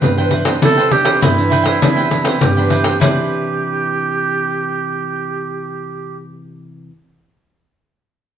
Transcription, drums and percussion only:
0.02 pandeiro medium
0.17 pandeiro soft
0.31 pandeiro medium
0.45 pandeiro medium
0.62 pandeiro medium
0.78 pandeiro soft
0.91 pandeiro medium
1.05 pandeiro medium
1.22 pandeiro medium
1.38 pandeiro soft
1.52 pandeiro medium
1.66 pandeiro medium
1.82 pandeiro medium
1.98 pandeiro soft
2.11 pandeiro medium
2.25 pandeiro medium
2.41 pandeiro medium
2.57 pandeiro soft
2.70 pandeiro medium
2.84 pandeiro medium
3.01 pandeiro loud

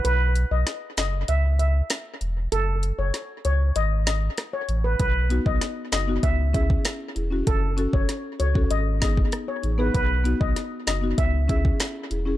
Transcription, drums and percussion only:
0.05 closed hi-hat medium
0.36 closed hi-hat medium
0.67 snare medium
0.67 closed hi-hat medium
0.97 snare loud
0.97 closed hi-hat medium
1.28 closed hi-hat medium
1.59 closed hi-hat medium
1.90 cross-stick medium
1.90 snare loud
1.90 closed hi-hat medium
2.21 closed hi-hat soft
2.52 closed hi-hat medium
2.83 closed hi-hat medium
3.14 snare medium
3.14 closed hi-hat medium
3.45 closed hi-hat medium
3.76 closed hi-hat medium
4.07 snare loud
4.07 closed hi-hat medium
4.38 cross-stick loud
4.38 snare medium
4.38 closed hi-hat medium
4.69 closed hi-hat soft
5.00 kick loud
5.00 closed hi-hat medium
5.30 closed hi-hat medium
5.46 kick medium
5.61 snare medium
5.61 closed hi-hat medium
5.92 snare loud
5.92 closed hi-hat medium
6.23 kick medium
6.23 closed hi-hat medium
6.54 kick medium
6.54 closed hi-hat medium
6.70 kick loud
6.85 cross-stick loud
6.85 snare loud
6.85 closed hi-hat medium
7.16 closed hi-hat soft
7.47 kick loud
7.47 closed hi-hat medium
7.78 closed hi-hat medium
7.93 kick medium
8.09 snare medium
8.09 closed hi-hat medium
8.40 closed hi-hat medium
8.55 kick medium
8.71 closed hi-hat medium
9.02 kick medium
9.02 snare loud
9.02 closed hi-hat medium
9.17 kick loud
9.32 cross-stick loud
9.32 closed hi-hat medium
9.63 closed hi-hat soft
9.94 kick loud
9.94 closed hi-hat medium
10.25 closed hi-hat medium
10.41 kick medium
10.56 snare medium
10.56 closed hi-hat medium
10.87 snare loud
10.87 closed hi-hat medium
11.18 kick medium
11.18 closed hi-hat medium
11.49 kick medium
11.49 closed hi-hat medium
11.65 kick medium
11.80 cross-stick medium
11.80 snare loud
11.80 closed hi-hat medium
12.11 closed hi-hat soft

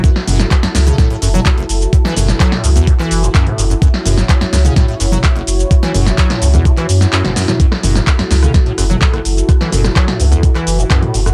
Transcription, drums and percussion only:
0.04 kick loud
0.04 closed hi-hat medium
0.04 shaker soft
0.16 snare medium
0.28 open hi-hat loud
0.28 mid tom medium
0.28 shaker medium
0.40 snare medium
0.40 shaker soft
0.51 kick loud
0.51 clap loud
0.51 closed hi-hat medium
0.51 shaker soft
0.63 snare medium
0.63 closed hi-hat medium
0.75 snare medium
0.75 open hi-hat medium
0.75 shaker medium
0.87 closed hi-hat soft
0.87 mid tom medium
0.87 shaker soft
0.98 kick loud
0.98 snare medium
0.98 closed hi-hat medium
0.98 shaker soft
1.10 closed hi-hat soft
1.22 open hi-hat loud
1.22 shaker medium
1.34 closed hi-hat soft
1.34 mid tom medium
1.34 shaker soft
1.46 kick loud
1.46 clap loud
1.46 closed hi-hat medium
1.46 shaker soft
1.58 closed hi-hat soft
1.69 open hi-hat medium
1.69 shaker medium
1.81 closed hi-hat soft
1.81 shaker soft
1.93 kick loud
1.93 closed hi-hat medium
1.93 shaker soft
2.05 snare medium
2.16 open hi-hat loud
2.16 mid tom medium
2.16 shaker medium
2.28 snare medium
2.28 closed hi-hat soft
2.28 shaker soft
2.40 kick loud
2.40 clap loud
2.40 closed hi-hat medium
2.40 shaker soft
2.52 snare medium
2.52 closed hi-hat medium
2.64 open hi-hat loud
2.64 shaker medium
2.76 closed hi-hat medium
2.76 shaker soft
2.87 kick loud
2.87 closed hi-hat medium
2.87 shaker soft
2.99 clap soft
2.99 closed hi-hat soft
3.11 open hi-hat loud
3.11 shaker medium
3.23 closed hi-hat soft
3.23 shaker soft
3.35 kick loud
3.35 clap loud
3.35 closed hi-hat medium
3.35 shaker soft
3.47 closed hi-hat soft
3.47 mid tom medium
3.58 open hi-hat medium
3.58 shaker medium
3.70 closed hi-hat soft
3.70 shaker soft
3.82 kick loud
3.82 closed hi-hat medium
3.82 shaker soft
3.94 snare medium
4.06 open hi-hat loud
4.06 mid tom medium
4.06 shaker medium
4.18 snare medium
4.18 shaker soft
4.29 kick loud
4.29 clap loud
4.29 closed hi-hat medium
4.29 shaker soft
4.41 snare medium
4.41 closed hi-hat medium
4.53 snare medium
4.53 open hi-hat medium
4.53 shaker medium
4.65 closed hi-hat medium
4.65 mid tom medium
4.65 shaker soft
4.76 kick loud
4.76 snare medium
4.76 closed hi-hat medium
4.76 shaker soft
4.88 closed hi-hat soft
5.00 open hi-hat loud
5.00 shaker medium
5.12 mid tom medium
5.12 shaker medium
5.24 kick loud
5.24 clap loud
5.24 closed hi-hat medium
5.24 shaker soft
5.36 closed hi-hat soft
5.47 open hi-hat medium
5.47 shaker medium
5.59 closed hi-hat soft
5.59 shaker soft
5.71 kick loud
5.71 closed hi-hat medium
5.71 shaker soft
5.83 snare medium
5.83 closed hi-hat soft
5.94 open hi-hat loud
5.94 mid tom medium
5.94 shaker medium
6.06 snare medium
6.06 closed hi-hat soft
6.06 shaker soft
6.18 kick loud
6.18 clap loud
6.18 closed hi-hat medium
6.18 shaker soft
6.30 snare medium
6.30 closed hi-hat medium
6.42 open hi-hat medium
6.42 shaker medium
6.54 closed hi-hat medium
6.54 mid tom medium
6.54 shaker soft
6.65 kick loud
6.65 closed hi-hat medium
6.65 shaker soft
6.77 clap soft
6.77 closed hi-hat soft
6.89 open hi-hat loud
6.89 shaker medium
7.01 snare medium
7.01 shaker soft
7.13 clap loud
7.13 closed hi-hat medium
7.13 shaker soft
7.25 snare medium
7.25 closed hi-hat soft
7.25 mid tom medium
7.36 snare medium
7.36 open hi-hat medium
7.36 shaker medium
7.48 snare medium
7.48 closed hi-hat soft
7.48 mid tom medium
7.48 shaker soft
7.60 kick loud
7.60 closed hi-hat medium
7.60 shaker soft
7.72 cross-stick medium
7.72 snare medium
7.83 open hi-hat loud
7.83 mid tom loud
7.83 shaker medium
7.95 snare medium
7.95 shaker soft
8.07 kick loud
8.07 cross-stick medium
8.07 clap loud
8.07 closed hi-hat medium
8.07 shaker soft
8.19 snare medium
8.19 closed hi-hat medium
8.31 snare medium
8.31 open hi-hat loud
8.31 shaker medium
8.43 cross-stick medium
8.43 closed hi-hat medium
8.43 mid tom medium
8.43 shaker soft
8.54 kick loud
8.54 snare medium
8.54 closed hi-hat medium
8.54 shaker soft
8.66 closed hi-hat soft
8.78 cross-stick medium
8.78 open hi-hat loud
8.78 shaker medium
8.90 closed hi-hat soft
8.90 mid tom loud
8.90 shaker soft
9.02 kick loud
9.02 clap loud
9.02 closed hi-hat medium
9.02 shaker soft
9.14 cross-stick medium
9.14 closed hi-hat soft
9.25 open hi-hat medium
9.25 shaker medium
9.37 closed hi-hat soft
9.37 shaker soft
9.49 kick loud
9.49 cross-stick medium
9.49 closed hi-hat medium
9.49 shaker soft
9.61 snare medium
9.72 open hi-hat loud
9.72 mid tom loud
9.72 shaker medium
9.84 cross-stick medium
9.84 snare medium
9.84 shaker soft
9.96 kick loud
9.96 clap loud
9.96 closed hi-hat medium
9.96 shaker soft
10.08 snare medium
10.08 closed hi-hat medium
10.20 open hi-hat loud
10.20 shaker medium
10.32 closed hi-hat medium
10.32 shaker soft
10.43 kick loud
10.43 closed hi-hat medium
10.43 shaker soft
10.55 cross-stick medium
10.55 clap soft
10.55 closed hi-hat soft
10.67 open hi-hat loud
10.67 shaker medium
10.79 closed hi-hat soft
10.79 shaker soft
10.91 kick loud
10.91 cross-stick medium
10.91 clap loud
10.91 closed hi-hat medium
10.91 shaker soft
11.03 closed hi-hat soft
11.03 mid tom medium
11.14 open hi-hat loud
11.14 shaker medium
11.26 cross-stick medium
11.26 closed hi-hat soft
11.26 shaker soft

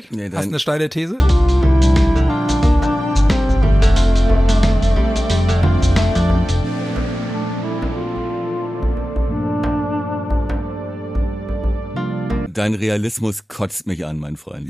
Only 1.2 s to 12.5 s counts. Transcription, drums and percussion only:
1.29 kick loud
1.29 open hi-hat medium
1.29 shaker medium
1.49 open hi-hat soft
1.49 shaker soft
1.63 djembe tone medium
1.63 low conga medium
1.82 open hi-hat soft
1.82 shaker medium
1.96 kick loud
1.96 snare medium
1.96 open hi-hat medium
1.96 shaker medium
2.16 shaker soft
2.48 open hi-hat soft
2.48 djembe slap soft
2.48 djembe tone medium
2.48 shaker medium
2.63 kick loud
2.63 open hi-hat medium
2.63 low conga medium
2.63 shaker soft
2.82 djembe slap medium
2.82 shaker soft
3.16 shaker medium
3.30 kick loud
3.30 snare loud
3.30 open hi-hat medium
3.30 shaker medium
3.49 djembe bass medium
3.49 shaker soft
3.63 djembe tone medium
3.63 low conga medium
3.82 open hi-hat soft
3.82 djembe bass medium
3.82 shaker medium
3.96 open hi-hat medium
3.96 shaker medium
4.15 open hi-hat soft
4.15 shaker soft
4.30 djembe tone medium
4.49 open hi-hat soft
4.49 shaker medium
4.63 snare medium
4.63 open hi-hat medium
4.63 low conga medium
4.63 shaker medium
4.82 open hi-hat soft
4.82 shaker soft
4.96 djembe bass medium
5.16 open hi-hat soft
5.16 djembe slap soft
5.16 djembe tone medium
5.16 shaker medium
5.30 open hi-hat medium
5.30 shaker medium
5.49 open hi-hat soft
5.49 shaker soft
5.63 djembe slap medium
5.63 low conga medium
5.82 open hi-hat soft
5.82 djembe slap soft
5.82 djembe tone soft
5.82 djembe bass medium
5.82 shaker medium
5.96 snare loud
5.96 open hi-hat medium
5.96 shaker medium
6.15 open hi-hat soft
6.15 djembe slap medium
6.15 djembe tone medium
6.15 shaker soft
6.29 djembe slap medium
6.29 djembe tone medium
6.29 djembe bass medium
6.49 open hi-hat soft
6.49 shaker medium
6.96 djembe slap medium
6.96 djembe tone medium
7.82 djembe slap soft
7.82 djembe tone medium
8.16 djembe tone soft
8.83 djembe bass medium
8.97 djembe tone medium
9.16 djembe bass medium
9.63 djembe slap medium
9.63 djembe tone medium
10.30 djembe bass medium
10.49 djembe slap medium
10.49 djembe tone medium
11.15 djembe bass medium
11.49 djembe tone medium
11.64 djembe bass medium
12.30 djembe slap medium
12.30 djembe tone medium

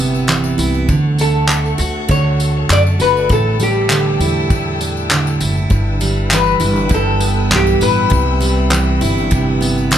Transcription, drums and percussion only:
0.14 tambourine soft
0.29 clap loud
0.29 tambourine medium
0.44 tambourine medium
0.59 tambourine medium
0.74 tambourine soft
0.89 kick loud
0.89 tambourine medium
1.18 tambourine medium
1.18 tambourine soft
1.48 clap loud
1.48 tambourine medium
1.66 tambourine soft
1.79 tambourine medium
1.79 tambourine soft
2.09 kick loud
2.09 tambourine medium
2.40 tambourine medium
2.70 clap loud
2.70 tambourine medium
2.87 tambourine medium
3.00 tambourine medium
3.17 tambourine soft
3.30 kick loud
3.30 tambourine medium
3.60 tambourine medium
3.60 tambourine soft
3.90 clap loud
3.90 tambourine medium
4.21 tambourine medium
4.21 tambourine soft
4.50 kick loud
4.50 tambourine medium
4.81 tambourine medium
4.97 tambourine soft
5.11 clap loud
5.11 tambourine medium
5.27 tambourine soft
5.40 tambourine medium
5.57 tambourine soft
5.71 kick loud
5.71 tambourine medium
6.00 tambourine soft
6.00 tambourine medium
6.31 clap loud
6.31 tambourine medium
6.46 tambourine soft
6.60 tambourine medium
6.60 tambourine soft
6.76 tambourine soft
6.91 kick loud
6.91 tambourine medium
7.20 tambourine medium
7.52 clap loud
7.52 tambourine medium
7.67 tambourine medium
7.81 tambourine medium
8.12 kick loud
8.12 tambourine medium
8.42 tambourine medium
8.42 tambourine soft
8.71 clap loud
8.71 tambourine medium
9.02 tambourine medium
9.04 tambourine soft
9.18 tambourine soft
9.32 kick loud
9.32 tambourine medium
9.62 tambourine medium
9.78 tambourine soft
9.92 clap loud
9.92 tambourine medium

